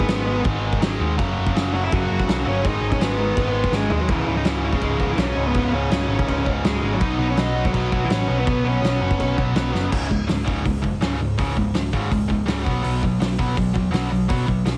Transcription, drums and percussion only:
0.08 snare loud
0.08 crash medium
0.44 kick loud
0.44 crash medium
0.73 kick loud
0.82 snare loud
0.82 crash medium
1.19 kick loud
1.19 crash medium
1.47 kick medium
1.56 snare loud
1.56 crash medium
1.92 kick loud
1.92 crash medium
2.20 kick loud
2.29 snare loud
2.29 crash medium
2.65 kick loud
2.65 crash medium
2.92 kick loud
3.01 snare loud
3.01 crash medium
3.37 kick loud
3.37 crash medium
3.64 kick loud
3.73 snare medium
3.90 floor tom loud
4.08 kick loud
4.08 crash medium
4.45 snare loud
4.45 crash medium
4.73 kick medium
4.81 kick medium
4.81 crash medium
5.00 kick medium
5.18 snare loud
5.18 crash medium
5.54 kick loud
5.54 crash medium
5.91 snare loud
5.91 crash medium
6.19 kick medium
6.29 kick loud
6.29 crash medium
6.46 kick medium
6.64 snare loud
6.64 crash medium
7.01 kick loud
7.01 crash medium
7.37 snare loud
7.37 crash medium
7.65 kick medium
7.74 kick loud
7.74 crash medium
7.92 kick medium
8.10 snare loud
8.10 crash medium
8.47 kick loud
8.47 crash medium
8.84 snare loud
8.84 crash medium
9.11 kick medium
9.20 kick loud
9.20 crash medium
9.38 kick medium
9.56 snare loud
9.56 crash medium
9.75 snare medium
9.92 kick loud
9.92 crash loud
10.11 kick medium
10.29 snare loud
10.29 open hi-hat medium
10.48 kick loud
10.66 kick loud
10.66 open hi-hat medium
10.84 kick medium
11.02 snare loud
11.02 open hi-hat medium
11.39 kick loud
11.39 open hi-hat medium
11.57 kick medium
11.75 snare loud
11.75 open hi-hat medium
11.93 kick medium
12.12 kick loud
12.12 open hi-hat medium
12.30 kick medium
12.48 snare loud
12.48 open hi-hat medium
12.66 kick loud
12.84 open hi-hat medium
13.03 kick medium
13.21 snare loud
13.21 open hi-hat medium
13.39 kick medium
13.57 kick loud
13.57 open hi-hat medium
13.76 kick medium
13.94 snare loud
13.94 open hi-hat medium
14.29 kick loud
14.29 open hi-hat medium
14.48 kick medium
14.66 snare loud
14.66 open hi-hat medium

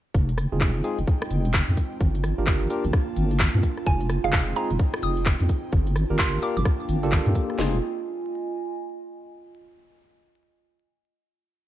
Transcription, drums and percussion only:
0.14 kick loud
0.14 closed hi-hat medium
0.29 closed hi-hat medium
0.38 cross-stick medium
0.38 open hi-hat loud
0.61 kick loud
0.61 clap loud
0.84 open hi-hat loud
0.99 closed hi-hat medium
1.07 kick loud
1.07 closed hi-hat medium
1.22 cross-stick medium
1.31 open hi-hat loud
1.45 closed hi-hat medium
1.54 kick loud
1.54 clap loud
1.68 closed hi-hat soft
1.77 kick medium
1.77 open hi-hat loud
2.00 kick loud
2.00 closed hi-hat medium
2.15 closed hi-hat medium
2.24 cross-stick medium
2.24 open hi-hat loud
2.47 kick loud
2.47 clap loud
2.70 open hi-hat loud
2.85 closed hi-hat medium
2.93 kick loud
2.93 cross-stick medium
2.93 closed hi-hat medium
3.17 open hi-hat loud
3.31 closed hi-hat medium
3.40 kick loud
3.40 clap loud
3.54 closed hi-hat soft
3.63 kick medium
3.63 open hi-hat loud
3.77 cross-stick soft
3.86 kick loud
3.86 closed hi-hat medium
4.01 closed hi-hat medium
4.09 cross-stick medium
4.09 open hi-hat loud
4.33 kick loud
4.33 clap loud
4.56 open hi-hat loud
4.71 closed hi-hat medium
4.79 kick loud
4.79 closed hi-hat medium
4.94 cross-stick medium
5.03 open hi-hat loud
5.17 closed hi-hat medium
5.26 kick loud
5.26 clap loud
5.40 closed hi-hat soft
5.49 kick medium
5.49 open hi-hat loud
5.72 kick loud
5.72 closed hi-hat medium
5.87 closed hi-hat medium
5.96 cross-stick medium
5.96 open hi-hat loud
6.19 kick loud
6.19 clap loud
6.42 open hi-hat loud
6.57 closed hi-hat medium
6.65 kick loud
6.65 cross-stick medium
6.65 closed hi-hat medium
6.89 open hi-hat loud
7.03 closed hi-hat medium
7.12 kick loud
7.12 clap loud
7.26 closed hi-hat soft
7.35 kick medium
7.35 open hi-hat loud
7.50 cross-stick soft
7.59 snare loud

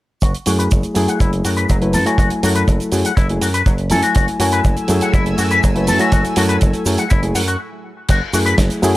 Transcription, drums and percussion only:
0.22 kick loud
0.22 closed hi-hat medium
0.22 shaker soft
0.35 closed hi-hat soft
0.46 open hi-hat loud
0.46 shaker medium
0.59 closed hi-hat medium
0.59 shaker soft
0.71 kick loud
0.71 closed hi-hat medium
0.71 shaker soft
0.83 closed hi-hat soft
0.83 shaker soft
0.95 open hi-hat medium
0.95 shaker medium
1.08 closed hi-hat medium
1.08 shaker soft
1.20 kick loud
1.20 closed hi-hat medium
1.20 shaker soft
1.33 closed hi-hat soft
1.45 open hi-hat loud
1.45 shaker medium
1.57 closed hi-hat medium
1.57 shaker soft
1.69 kick loud
1.69 closed hi-hat medium
1.69 shaker soft
1.82 closed hi-hat soft
1.93 open hi-hat medium
1.93 shaker medium
2.06 closed hi-hat medium
2.06 shaker soft
2.18 kick loud
2.18 closed hi-hat medium
2.18 shaker soft
2.30 closed hi-hat soft
2.43 open hi-hat loud
2.43 shaker medium
2.55 closed hi-hat medium
2.55 shaker soft
2.68 kick loud
2.68 closed hi-hat medium
2.68 shaker soft
2.80 closed hi-hat soft
2.80 shaker soft
2.92 open hi-hat medium
2.92 shaker medium
3.05 closed hi-hat medium
3.05 shaker soft
3.17 kick loud
3.17 closed hi-hat medium
3.17 shaker soft
3.29 closed hi-hat soft
3.42 open hi-hat loud
3.42 shaker medium
3.54 closed hi-hat medium
3.54 shaker soft
3.66 kick loud
3.66 closed hi-hat medium
3.66 shaker soft
3.78 closed hi-hat soft
3.90 open hi-hat medium
3.90 shaker medium
4.02 closed hi-hat medium
4.02 shaker soft
4.15 kick loud
4.15 closed hi-hat medium
4.15 shaker soft
4.28 closed hi-hat soft
4.40 open hi-hat loud
4.40 shaker medium
4.52 closed hi-hat medium
4.52 shaker soft
4.64 kick loud
4.64 closed hi-hat medium
4.64 shaker medium
4.77 closed hi-hat soft
4.77 shaker soft
4.88 open hi-hat loud
4.88 shaker medium
5.01 closed hi-hat medium
5.01 shaker soft
5.14 kick loud
5.14 closed hi-hat medium
5.14 shaker medium
5.26 closed hi-hat soft
5.38 open hi-hat medium
5.38 shaker medium
5.51 closed hi-hat medium
5.51 shaker soft
5.64 kick loud
5.64 closed hi-hat medium
5.64 shaker medium
5.76 closed hi-hat soft
5.87 open hi-hat medium
5.87 shaker medium
5.99 closed hi-hat medium
5.99 shaker soft
6.12 kick loud
6.12 closed hi-hat medium
6.12 shaker soft
6.25 closed hi-hat soft
6.25 shaker soft
6.36 open hi-hat loud
6.36 shaker medium
6.49 closed hi-hat medium
6.49 shaker soft
6.61 kick loud
6.61 closed hi-hat medium
6.61 shaker soft
6.73 closed hi-hat soft
6.73 shaker soft
6.86 open hi-hat loud
6.86 shaker medium
6.98 closed hi-hat medium
6.98 shaker soft
7.10 kick loud
7.10 closed hi-hat medium
7.10 shaker soft
7.23 closed hi-hat soft
7.35 open hi-hat loud
7.35 shaker medium
7.48 closed hi-hat medium
7.48 shaker soft
8.08 kick loud
8.08 closed hi-hat medium
8.08 crash medium
8.08 shaker soft
8.34 open hi-hat loud
8.34 shaker medium
8.46 closed hi-hat medium
8.46 shaker soft
8.58 kick loud
8.58 snare loud
8.58 closed hi-hat medium
8.58 shaker medium
8.70 closed hi-hat soft
8.70 shaker soft
8.83 open hi-hat medium
8.83 shaker medium

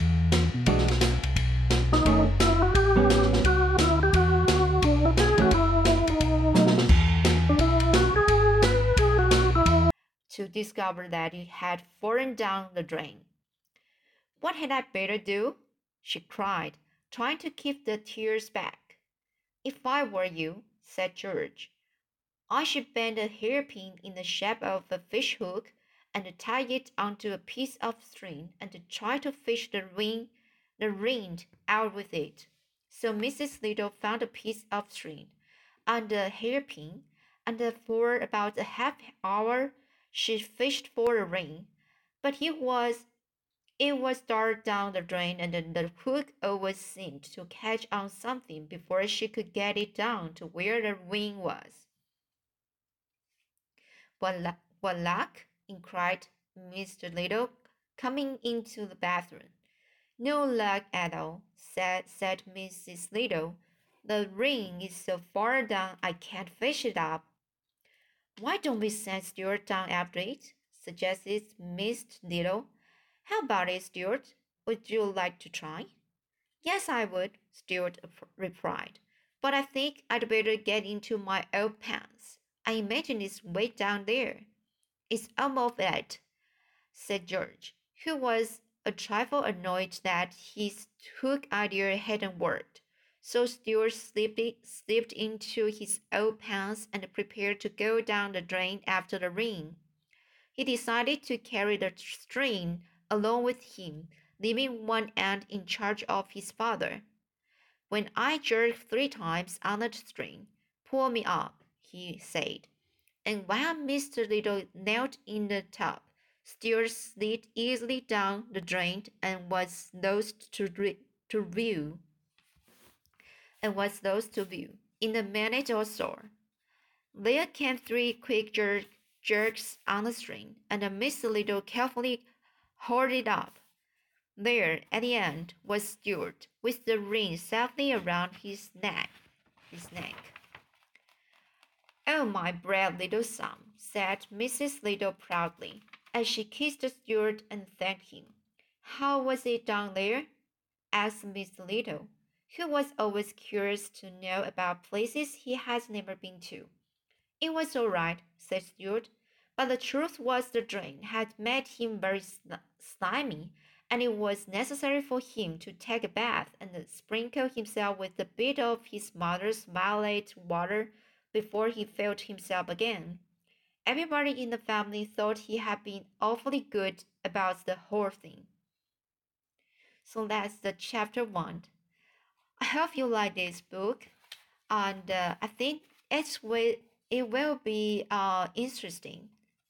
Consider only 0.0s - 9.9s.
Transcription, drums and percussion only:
0.32 snare soft
0.32 hi-hat pedal soft
0.32 ride medium
0.66 kick soft
0.66 ride soft
0.78 snare soft
0.88 snare soft
0.88 ride soft
1.01 snare medium
1.01 hi-hat pedal soft
1.01 ride medium
1.23 ride soft
1.36 kick soft
1.36 ride soft
1.70 snare soft
1.70 hi-hat pedal soft
1.70 ride soft
1.92 snare soft
2.05 kick soft
2.05 ride soft
2.40 snare medium
2.40 hi-hat pedal medium
2.40 ride medium
2.75 kick soft
2.75 ride soft
3.10 snare soft
3.10 hi-hat pedal soft
3.10 ride soft
3.22 snare soft
3.33 snare soft
3.44 kick soft
3.44 ride soft
3.78 snare soft
3.78 hi-hat pedal medium
3.78 ride soft
4.13 kick soft
4.13 ride medium
4.48 snare medium
4.48 hi-hat pedal soft
4.48 ride soft
4.82 kick soft
4.82 ride medium
5.17 snare medium
5.17 hi-hat pedal soft
5.17 ride medium
5.38 ride soft
5.51 kick soft
5.51 ride soft
5.85 snare soft
5.85 hi-hat pedal soft
5.85 ride soft
6.07 ride soft
6.20 kick soft
6.20 ride soft
6.55 snare soft
6.55 hi-hat pedal medium
6.67 snare soft
6.78 snare medium
6.89 kick medium
6.89 crash medium
7.25 snare medium
7.25 hi-hat pedal soft
7.25 ride medium
7.58 kick soft
7.58 ride soft
7.80 ride soft
7.93 snare medium
7.93 hi-hat pedal medium
7.93 ride medium
8.28 kick soft
8.28 ride soft
8.62 snare medium
8.62 hi-hat pedal soft
8.62 ride soft
8.97 kick soft
8.97 ride medium
9.31 snare medium
9.31 hi-hat pedal medium
9.31 ride medium
9.66 kick soft
9.66 ride medium

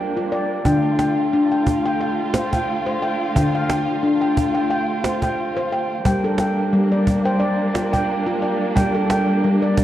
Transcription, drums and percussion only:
0.32 cajon slap soft
0.65 cajon bass medium
0.99 cajon slap soft
1.51 cajon slap soft
1.67 cajon bass soft
2.01 cajon slap soft
2.34 cajon slap medium
2.53 cajon bass soft
3.36 cajon bass medium
3.69 cajon slap medium
4.22 cajon slap soft
4.37 cajon bass soft
4.70 cajon slap soft
5.04 cajon slap medium
5.22 cajon bass soft
6.05 cajon bass medium
6.38 cajon slap soft
6.91 cajon slap soft
7.07 cajon bass soft
7.41 cajon slap soft
7.75 cajon slap medium
7.93 cajon bass soft
8.77 cajon bass medium
9.10 cajon slap medium
9.62 cajon slap soft
9.77 cajon bass medium

